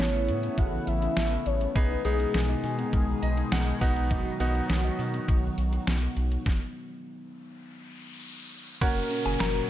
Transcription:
Already playing: C#3 E3 A3 B3 C#4 E4 A4 C#5
0.00 A1
0.14 E4
0.28 A2 C#4, closed hi-hat
0.43 B3, closed hi-hat
0.58 A1 A3 F#5, kick, closed hi-hat
0.73 E3
0.87 A1 E5, closed hi-hat
1.02 C#4, closed hi-hat
1.17 A1 B3, snare, closed hi-hat
1.31 A3
1.46 A1 C#5, closed hi-hat
1.61 closed hi-hat
1.75 B1 B2 D#3 G#3 B3 D#4 G#4 B4 D#5, kick, closed hi-hat
1.90 D#4
2.05 B1 B3 D#4 G#4, closed hi-hat
2.20 G#3, closed hi-hat
2.34 B1 D#3, snare, closed hi-hat
2.49 D#5
2.64 B2 D#4, open hi-hat
2.78 B3, closed hi-hat
2.93 B1 G#3, kick, closed hi-hat
3.08 D#3
3.23 B1 D#5, closed hi-hat
3.37 D#4, closed hi-hat
3.52 B1 B3 F#5, snare, closed hi-hat
3.67 G#3
3.81 B1 D#3 F#3 B3 D#4 F#4, kick, closed hi-hat
3.96 closed hi-hat
4.11 D#5, kick, closed hi-hat
4.26 D#4
4.40 B1 B3 D#4 F#4, closed hi-hat
4.55 F#3, closed hi-hat
4.70 B1 D#3, snare, closed hi-hat
4.84 D#5
4.99 B2 D#4, open hi-hat
5.14 B3, closed hi-hat
5.28 B1 F#3, kick, closed hi-hat
5.43 D#3
5.58 B1, closed hi-hat
5.73 D#4, closed hi-hat
5.87 B1 B3, snare, closed hi-hat
6.02 F#3
6.17 B1, closed hi-hat
6.32 closed hi-hat
6.46 kick, snare, riser
8.81 F#1 A#2 C#3 F#3 C#4 F#4 A#4 C#5 F#5, kick, closed hi-hat, crash, downlifter
8.96 F#4
9.11 C#4, closed hi-hat
9.26 F#1 A#3 G#5, closed hi-hat
9.40 F#1 F#3 A#5, snare, clap, closed hi-hat
9.55 F#5

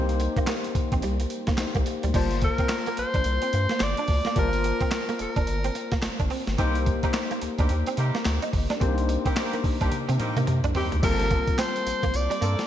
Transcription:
Already playing: C2 A#3 D#4 G4 C5
0.09 closed hi-hat
0.20 muted clean electric guitar stroke, closed hi-hat
0.37 A#3, kick, closed hi-hat
0.47 A#3, snare, clap, closed hi-hat
0.64 closed hi-hat
0.75 A#1, muted clean electric guitar stroke, kick, closed hi-hat
0.92 A#1 C4, kick, closed hi-hat
1.02 C2 G3, closed hi-hat
1.20 muted clean electric guitar stroke, closed hi-hat
1.30 closed hi-hat
1.47 A#3, kick, snare, closed hi-hat
1.58 C2 A#3 D#4 G4 C5, snare, clap, closed hi-hat
1.75 C2 A#3, kick, closed hi-hat
1.86 muted clean electric guitar stroke, closed hi-hat
2.03 D2 G3, closed hi-hat
2.14 G1 G3 A#3 F4 C5 A5, kick, closed hi-hat, crash
2.31 closed hi-hat
2.42 A#4, muted clean electric guitar stroke, kick, closed hi-hat
2.58 C4, kick, closed hi-hat
2.69 snare, clap, closed hi-hat
2.86 A#3, closed hi-hat
2.97 A#1 C5, muted clean electric guitar stroke, closed hi-hat
3.14 A#1 D4, kick, closed hi-hat
3.24 C2, closed hi-hat
3.42 C4, closed hi-hat
3.53 G2, muted clean electric guitar stroke, closed hi-hat
3.69 A#3, snare, closed hi-hat
3.80 G1 D5, snare, clap, closed hi-hat
3.97 D4, closed hi-hat
4.08 D2, muted clean electric guitar stroke, kick, open hi-hat
4.25 A#3, snare, closed hi-hat
4.36 G1 G3 A#3 F4 A#4 C5 A5, kick, closed hi-hat
4.53 closed hi-hat
4.64 muted clean electric guitar stroke, closed hi-hat
4.80 C4, kick, closed hi-hat
4.91 snare, clap, closed hi-hat
5.09 A#3, closed hi-hat
5.19 F1 A#4, muted clean electric guitar stroke, closed hi-hat
5.36 F1 D4, kick, closed hi-hat
5.47 G1, closed hi-hat
5.64 C4, closed hi-hat
5.75 muted clean electric guitar stroke, closed hi-hat
5.92 A#3, kick, snare, closed hi-hat
6.02 G1, muted clean electric guitar stroke, snare, clap, closed hi-hat
6.20 G1 D4, kick, closed hi-hat
6.30 C4, open hi-hat
6.47 G1, snare, closed hi-hat
6.58 C2 G3 A#3 C4 D#4 G4 C5, kick, closed hi-hat
6.75 closed hi-hat
6.86 muted clean electric guitar stroke, kick, closed hi-hat
7.03 G3 A#3 C4 D#4 G4, kick, closed hi-hat
7.14 snare, clap, closed hi-hat
7.31 A#3, closed hi-hat
7.42 D2, muted clean electric guitar stroke, closed hi-hat
7.58 D2 G3 A#3 C4 D4 D#4 G4, kick, closed hi-hat
7.69 D#2, closed hi-hat
7.86 C4, closed hi-hat
7.97 C3 G3 A#3 C4 D#4 G4, muted clean electric guitar stroke, closed hi-hat
8.15 A#3, snare, closed hi-hat
8.25 D2, snare, clap, closed hi-hat
8.42 D#4, closed hi-hat
8.53 G1, muted clean electric guitar stroke, kick, open hi-hat
8.70 D4, snare, closed hi-hat
8.80 C2 A#3 C4 D4 G4 C5, kick, closed hi-hat
8.88 D#4
8.98 closed hi-hat
9.09 muted clean electric guitar stroke, closed hi-hat
9.25 G3 A#3 C4 D#4 G4, kick, closed hi-hat
9.36 G3 A#3 C4 D#4 G4, snare, clap, closed hi-hat
9.53 A#3, closed hi-hat
9.64 C2, muted clean electric guitar stroke, kick, open hi-hat
9.81 C2 G3 A#3 C4 D4 D#4 G4, kick, closed hi-hat
9.92 closed hi-hat, high tom
10.09 C3 C4, closed hi-hat
10.19 G3 A#3 C4 D#4 G4, muted clean electric guitar stroke, closed hi-hat, mid tom
10.37 C3 A#3, closed hi-hat
10.47 C3, muted clean electric guitar stroke, closed hi-hat, mid tom
10.64 C2 D4, closed hi-hat, mid tom
10.75 G3 A#3 C4 D#4 G4, floor tom, open hi-hat
10.92 D2, closed hi-hat, floor tom
11.02 G1 G3 A3 A#3 C4 F4 G#4 A4 A#4, kick, closed hi-hat, crash, tambourine
11.11 A5
11.20 muted clean electric guitar stroke, closed hi-hat
11.31 A#3, kick, closed hi-hat
11.48 kick, closed hi-hat
11.58 C4 C5, snare, clap, closed hi-hat, tambourine
11.76 closed hi-hat
11.87 A#1, muted clean electric guitar stroke, closed hi-hat, tambourine
12.03 A#1 A#3, kick, closed hi-hat
12.14 C2 D5, muted clean electric guitar stroke, closed hi-hat, tambourine
12.30 G3, closed hi-hat
12.41 G2 A3 A#3 C4 F4 A4, closed hi-hat, tambourine
12.59 snare, closed hi-hat

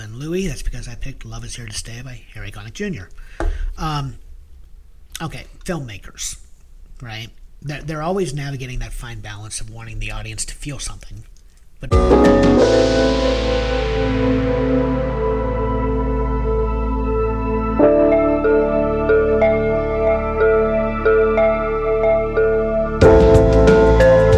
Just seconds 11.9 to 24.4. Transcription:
Already playing: B3 C#4 D#4 F#4 C#5
11.92 B1 F#4, kick, ride, shaker
12.10 B3 C#4 D#4 G#4, snare, shaker
12.24 F#1 C#5, snare, ride, shaker
12.42 snare, ride, shaker
12.57 A1 C4 E4 A4 B5 E6, downlifter
12.62 B4
17.79 D1 D4 E4 A4 E5 D6
17.83 D5
18.12 E5
18.44 A4
19.09 A4
19.41 E5
20.07 E5
20.40 A4
21.05 A4
21.37 E5
22.03 E5
22.37 A4
23.01 A1 C4 E4 A4 E5 B5 C6, kick, ride, impact, shaker
23.20 snare, shaker
23.34 kick, ride, shaker
23.52 ride, shaker
23.67 A4, snare, ride, shaker
23.86 shaker
24.00 C5, ride, shaker
24.19 shaker
24.32 kick, ride, shaker

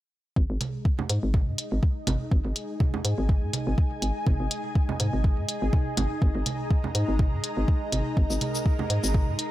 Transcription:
0.36 G#1 G#3 D#4 G#4, kick
0.50 G#1
0.54 G#4 D#5
0.61 closed hi-hat, high conga
0.85 kick
0.99 low conga
1.10 G#2, closed hi-hat
1.23 G#1
1.34 kick, high conga
1.48 G#2
1.58 closed hi-hat
1.72 G#1
1.83 kick
2.03 G#5
2.07 G#1, closed hi-hat, high conga, low conga
2.31 G#1, kick
2.45 G#1
2.56 closed hi-hat
2.80 kick, high conga
2.94 low conga
3.05 G#2, closed hi-hat
3.18 G#1
3.29 kick
3.43 G#2
3.53 closed hi-hat, high conga
3.67 G#1
3.78 kick
4.02 G#1, closed hi-hat
4.27 G#1, kick, high conga
4.40 G#1
4.51 closed hi-hat
4.75 kick
4.89 low conga
5.00 G#2, closed hi-hat, high conga
5.13 G#1
5.24 kick
5.38 G#2
5.49 closed hi-hat
5.62 G#1
5.73 kick, high conga
5.93 A#5
5.97 G#1, closed hi-hat, low conga
6.22 G#1, kick
6.35 G#1
6.46 closed hi-hat, high conga
6.71 kick
6.84 low conga
6.95 G#2, closed hi-hat
7.08 G#1
7.19 kick, high conga
7.33 G#2
7.44 closed hi-hat
7.57 G#1
7.68 kick
7.92 G#1, closed hi-hat, high conga
8.17 G#1 A#4, kick
8.30 G#1, cabasa
8.41 closed hi-hat, high conga
8.55 cabasa
8.66 kick
8.79 low conga
8.90 G#2, closed hi-hat
9.04 G#1, cabasa
9.14 kick, high conga
9.28 G#2
9.39 closed hi-hat

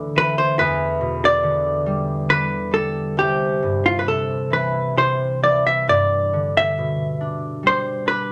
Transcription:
Already playing: D2 D3 A3
0.15 E3 B4
0.38 C5
0.59 E2 B4
1.01 B2
1.25 D5
1.43 D3
1.86 G3
2.29 D3 B4
2.71 G3 A4
3.17 C2 G4
3.63 G2
3.86 F4
3.99 B4
4.06 C3 A4
4.50 E3 B4
4.96 C3 C5
5.42 E3 D5
5.67 E5
5.88 G2 D5
6.33 D3
6.57 E5
6.78 B2
7.21 D4
7.63 G3
7.67 C5
8.06 D4 B4

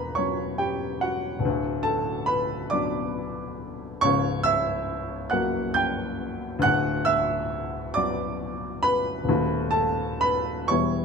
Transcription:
Already playing: E1 E2 A#4 B4 A#5 B5
0.15 F#3 C#4 C#5 C#6
0.58 G4 G5
1.01 F#4 F#5
1.39 D1
1.45 D2
1.83 A4 A5
2.26 B4 B5
2.70 F#3 B3 D4 D5 D6
4.01 C#1 C#2 C#5 C#6
4.43 E5 E6
5.30 F#3 A#3 F#4 F#5 F#6
5.74 G5 G6
6.59 D2 F#6
6.63 D1 F#5
7.05 E5 E6
7.94 F#3 B3 D5 D6
7.98 F#4
8.83 B4 B5
9.24 D#1
9.29 D#2 A3 B3 F#4
9.71 A4 A5
10.21 B4 B5
10.68 E1 E2 G3 B3 E4 C#5 C#6

